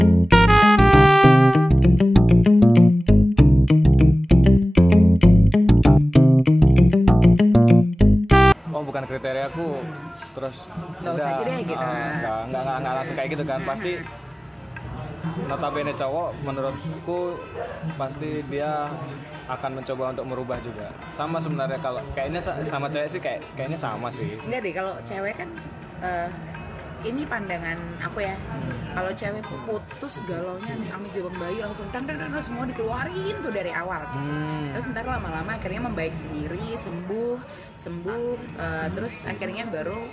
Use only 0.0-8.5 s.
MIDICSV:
0, 0, Header, 1, 6, 480
1, 0, Start_track
1, 0, Tempo, 614754
1, 725, Time_signature, 4, 2, 24, 8
1, 6654, End_track
2, 0, Start_track
2, 0, Title_t, "Trumpet"
2, 0, Program_c, 0, 56
2, 253, Note_on_c, 0, 70, 98
2, 362, Note_off_c, 0, 70, 0
2, 371, Note_on_c, 0, 68, 91
2, 592, Note_off_c, 0, 68, 0
2, 610, Note_on_c, 0, 67, 87
2, 1298, Note_off_c, 0, 67, 0
2, 6499, Note_on_c, 0, 67, 87
2, 6654, Note_off_c, 0, 67, 0
2, 6654, End_track
3, 0, Start_track
3, 0, Title_t, "Clean electric guitar"
3, 0, Program_c, 1, 27
3, 8, Note_on_c, 1, 56, 82
3, 180, Note_off_c, 1, 56, 0
3, 251, Note_on_c, 1, 53, 93
3, 423, Note_off_c, 1, 53, 0
3, 487, Note_on_c, 1, 56, 74
3, 660, Note_off_c, 1, 56, 0
3, 727, Note_on_c, 1, 50, 82
3, 900, Note_off_c, 1, 50, 0
3, 966, Note_on_c, 1, 51, 70
3, 1140, Note_off_c, 1, 51, 0
3, 1209, Note_on_c, 1, 51, 84
3, 1382, Note_off_c, 1, 51, 0
3, 1441, Note_on_c, 1, 53, 72
3, 1531, Note_off_c, 1, 53, 0
3, 1565, Note_on_c, 1, 55, 73
3, 1740, Note_off_c, 1, 55, 0
3, 1805, Note_on_c, 1, 53, 71
3, 1892, Note_off_c, 1, 53, 0
3, 1921, Note_on_c, 1, 56, 81
3, 2097, Note_off_c, 1, 56, 0
3, 2164, Note_on_c, 1, 53, 92
3, 2339, Note_off_c, 1, 53, 0
3, 2410, Note_on_c, 1, 56, 75
3, 2583, Note_off_c, 1, 56, 0
3, 2648, Note_on_c, 1, 50, 86
3, 2822, Note_off_c, 1, 50, 0
3, 2889, Note_on_c, 1, 51, 78
3, 3063, Note_off_c, 1, 51, 0
3, 3130, Note_on_c, 1, 51, 77
3, 3303, Note_off_c, 1, 51, 0
3, 3367, Note_on_c, 1, 53, 73
3, 3455, Note_off_c, 1, 53, 0
3, 3485, Note_on_c, 1, 55, 71
3, 3660, Note_off_c, 1, 55, 0
3, 3726, Note_on_c, 1, 53, 72
3, 3813, Note_off_c, 1, 53, 0
3, 3843, Note_on_c, 1, 56, 82
3, 4019, Note_off_c, 1, 56, 0
3, 4084, Note_on_c, 1, 53, 87
3, 4259, Note_off_c, 1, 53, 0
3, 4325, Note_on_c, 1, 56, 81
3, 4500, Note_off_c, 1, 56, 0
3, 4568, Note_on_c, 1, 50, 92
3, 4741, Note_off_c, 1, 50, 0
3, 4807, Note_on_c, 1, 51, 73
3, 4981, Note_off_c, 1, 51, 0
3, 5053, Note_on_c, 1, 51, 84
3, 5225, Note_off_c, 1, 51, 0
3, 5295, Note_on_c, 1, 53, 75
3, 5380, Note_off_c, 1, 53, 0
3, 5413, Note_on_c, 1, 55, 75
3, 5585, Note_off_c, 1, 55, 0
3, 5654, Note_on_c, 1, 53, 71
3, 5738, Note_off_c, 1, 53, 0
3, 5774, Note_on_c, 1, 56, 80
3, 5945, Note_off_c, 1, 56, 0
3, 6014, Note_on_c, 1, 53, 83
3, 6185, Note_off_c, 1, 53, 0
3, 6254, Note_on_c, 1, 56, 75
3, 6424, Note_off_c, 1, 56, 0
3, 6654, End_track
4, 0, Start_track
4, 0, Title_t, "Fingered electric bass"
4, 0, Program_c, 2, 33
4, 0, Note_on_c, 2, 41, 87
4, 169, Note_off_c, 2, 41, 0
4, 249, Note_on_c, 2, 32, 90
4, 436, Note_off_c, 2, 32, 0
4, 612, Note_on_c, 2, 34, 104
4, 703, Note_off_c, 2, 34, 0
4, 728, Note_on_c, 2, 36, 109
4, 822, Note_off_c, 2, 36, 0
4, 969, Note_on_c, 2, 48, 90
4, 1156, Note_off_c, 2, 48, 0
4, 1330, Note_on_c, 2, 36, 78
4, 1518, Note_off_c, 2, 36, 0
4, 1684, Note_on_c, 2, 34, 107
4, 1873, Note_off_c, 2, 34, 0
4, 2047, Note_on_c, 2, 46, 81
4, 2236, Note_off_c, 2, 46, 0
4, 2407, Note_on_c, 2, 32, 84
4, 2502, Note_off_c, 2, 32, 0
4, 2641, Note_on_c, 2, 36, 107
4, 2832, Note_off_c, 2, 36, 0
4, 3006, Note_on_c, 2, 36, 89
4, 3195, Note_off_c, 2, 36, 0
4, 3363, Note_on_c, 2, 36, 88
4, 3553, Note_off_c, 2, 36, 0
4, 3728, Note_on_c, 2, 41, 94
4, 4010, Note_off_c, 2, 41, 0
4, 4083, Note_on_c, 2, 32, 94
4, 4273, Note_off_c, 2, 32, 0
4, 4442, Note_on_c, 2, 34, 105
4, 4538, Note_off_c, 2, 34, 0
4, 4569, Note_on_c, 2, 36, 104
4, 4664, Note_off_c, 2, 36, 0
4, 4804, Note_on_c, 2, 48, 95
4, 4994, Note_off_c, 2, 48, 0
4, 5168, Note_on_c, 2, 36, 84
4, 5356, Note_off_c, 2, 36, 0
4, 5525, Note_on_c, 2, 34, 107
4, 5714, Note_off_c, 2, 34, 0
4, 5893, Note_on_c, 2, 46, 87
4, 6078, Note_off_c, 2, 46, 0
4, 6250, Note_on_c, 2, 32, 86
4, 6343, Note_off_c, 2, 32, 0
4, 6491, Note_on_c, 2, 36, 104
4, 6654, Note_off_c, 2, 36, 0
4, 6654, End_track
5, 0, Start_track
5, 0, Title_t, "Muted clean electric guitar strokes"
5, 6490, Note_on_c, 9, 29, 91
5, 6568, Note_off_c, 9, 29, 0
5, 6654, End_track
6, 0, Start_track
6, 0, Title_t, "Muted fingered electric bass strokes"
6, 3607, Note_on_c, 9, 29, 38
6, 3685, Note_off_c, 9, 29, 0
6, 4689, Note_on_c, 9, 29, 36
6, 4767, Note_off_c, 9, 29, 0
6, 6654, End_track
0, 0, End_of_file